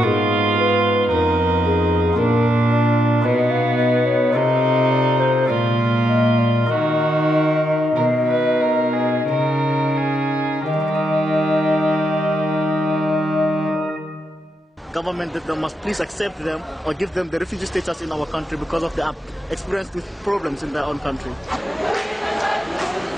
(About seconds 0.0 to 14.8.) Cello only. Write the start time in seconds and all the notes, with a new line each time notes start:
0.04 G#2
1.10 F2
2.18 A#2
3.26 B2
4.36 C3
5.51 A#2
6.71 D#3
7.97 B2
9.29 C#3
10.67 D#3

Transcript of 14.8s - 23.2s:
government that they must please accept them or give them the refugee status in our country because of their experience with problems in their own country.